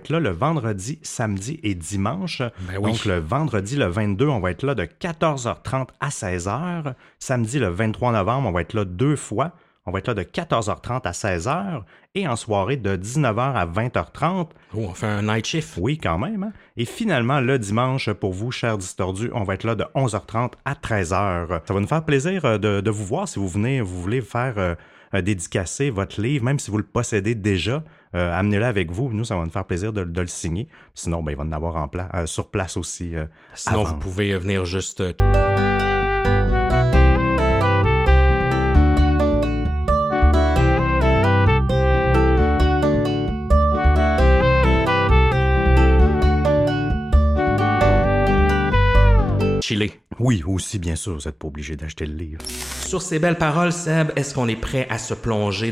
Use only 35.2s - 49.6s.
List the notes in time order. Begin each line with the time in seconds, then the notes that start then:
Already playing: G1 G3 B3 F#4 G4
35.34 D4
35.45 G1
35.56 G3 B3
35.79 F#5
36.02 muted nylon-string guitar stroke
36.25 G1 B3
36.47 A1 G3 B3 F#4
36.70 B1 B3 E4 F#4
36.92 C2 C3 E3 G3 C4 E4 G4
37.16 C2 C5
37.37 C3 E3 G3 C4 E4 A4
37.50 G2
37.61 G4 B4
37.83 C2 A4, muted nylon-string guitar stroke
38.06 C2 G4 C5
38.29 E3 G3 C4 E4
38.40 C2
38.51 E3 G3 C4 E4 A4
38.74 D2 D3 A3 D4 F#4
38.97 D2 F#4
39.20 D3 A3 D4 F#4
39.31 A1
39.42 F#4
39.65 D2, muted nylon-string guitar stroke
39.88 D2 D5
40.11 D3 A3 D4 F#4
40.22 D2
40.33 A3 D4 E4 F#4
40.56 C2 C3 E3 G3 C4 E4 G4
40.78 C2 C5
41.01 C3 E3 G3 C4 E4 A4
41.12 G2
41.24 G4 B4
41.46 C2 A4, muted nylon-string guitar stroke
41.69 C2 G4 C5
41.92 E3 G3 C4 E4
42.03 C2
42.14 E3 G3 C4 E4 A4
42.37 D2 D3 A3 D4 F#4
42.60 D2 F#4
42.82 D3 A3 D4 F#4
42.94 A1
43.05 F#4
43.27 D2, muted nylon-string guitar stroke
43.50 D2 D5
43.73 D3 A3 D4 F#4
43.84 D2
43.95 A3 D4 E4 F#4
44.18 C2 C3 E3 G3 C4 E4 G4
44.40 C2 C5
44.64 C3 E3 G3 C4 E4 A4
44.74 G2
44.86 G4 B4
45.09 C2 A4, muted nylon-string guitar stroke
45.31 C2 G4 C5
45.54 E3 G3 C4 E4
45.66 C2
45.77 E3 G3 C4 E4 A4
45.99 D2 D3 A3 D4 F#4
46.07 G4
46.14 F#4
46.22 D2 F#4
46.45 D3 A3 D4 F#4
46.56 A1
46.67 F#4
46.90 D2, muted nylon-string guitar stroke
47.12 D2 D5
47.35 D3 A3 D4 F#4
47.47 G#1
47.58 A3 D4 F#4 G4
47.80 G1 B2 D3 G3 B3 D4 G4
48.03 G1 G4
48.26 B2 D3 G3 B3 G4
48.37 D2
48.49 B4
48.72 G1 B4, muted nylon-string guitar stroke
48.94 G1 D5
49.17 D3 G3 B3 G4
49.28 G1
49.39 D3 G3 B3 G4 A4